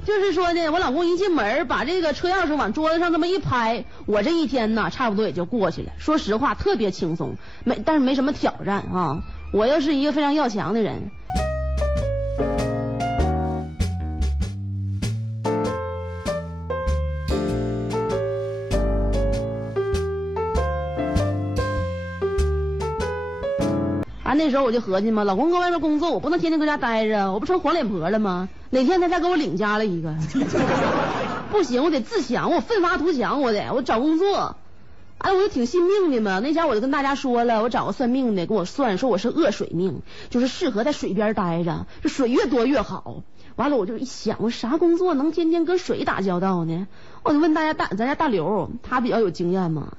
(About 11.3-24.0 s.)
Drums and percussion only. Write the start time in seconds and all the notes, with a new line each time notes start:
11.35 snare, hi-hat pedal
11.77 snare
11.97 brush sweep, snare
12.58 snare, hi-hat pedal
13.00 snare
13.19 brush sweep, snare
13.80 snare, hi-hat pedal
14.21 snare
14.41 brush sweep, snare
15.02 snare, hi-hat pedal
15.44 snare
15.64 brush sweep, snare
16.25 snare, hi-hat pedal
16.87 brush sweep, snare
17.28 kick, ride
17.48 hi-hat pedal
17.90 snare
18.09 brush sweep, snare
18.70 snare, hi-hat pedal
19.12 snare
19.32 brush sweep, snare
19.94 snare, hi-hat pedal
20.55 brush sweep, snare
21.15 snare, hi-hat pedal
21.56 kick, ride
21.77 brush sweep
22.38 snare, hi-hat pedal
22.80 snare
23.00 brush sweep, snare
23.60 snare, hi-hat pedal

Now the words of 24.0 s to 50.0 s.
啊，那时候我就合计嘛，老公搁外面工作，我不能天天搁家待着，我不成黄脸婆了吗？哪天他再给我领家了一个，不行，我得自强，我奋发图强，我得我找工作。哎，我就挺信命的嘛。那前我就跟大家说了，我找个算命的给我算，说我是恶水命，就是适合在水边待着，这水越多越好。完了，我就一想，我啥工作能天天跟水打交道呢？我就问大家大咱家大刘，他比较有经验嘛。